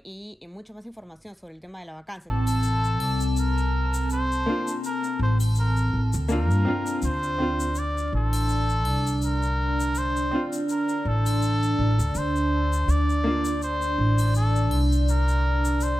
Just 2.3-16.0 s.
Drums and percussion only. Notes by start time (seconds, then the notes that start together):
2.47 triangle, shaker
2.63 shaker
2.84 shaker
3.00 triangle
3.21 shaker
3.37 shaker
3.58 shaker
3.94 shaker
4.10 shaker
4.32 shaker
4.67 shaker
4.84 shaker
5.04 shaker
5.40 triangle, shaker
5.55 shaker
5.77 shaker
6.13 shaker
6.29 shaker
6.51 shaker
6.86 shaker
7.02 shaker
7.23 shaker
7.60 shaker
7.75 shaker
7.98 shaker
8.33 triangle, shaker
8.49 shaker
8.69 shaker
8.85 triangle
9.07 shaker
9.22 shaker
9.43 shaker
9.80 shaker
9.95 shaker
10.16 shaker
10.53 shaker
10.69 shaker
10.89 shaker
11.26 triangle, shaker
11.42 shaker
11.63 shaker
11.99 shaker
12.15 shaker
12.36 shaker
12.73 shaker
12.89 shaker
13.09 shaker
13.45 shaker
13.62 shaker
13.82 shaker
14.18 triangle, shaker
14.35 shaker
14.56 shaker
14.71 triangle
14.92 shaker
15.08 shaker
15.28 shaker
15.65 shaker
15.81 shaker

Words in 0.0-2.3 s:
y eh, mucha más información sobre el tema de la vacancia,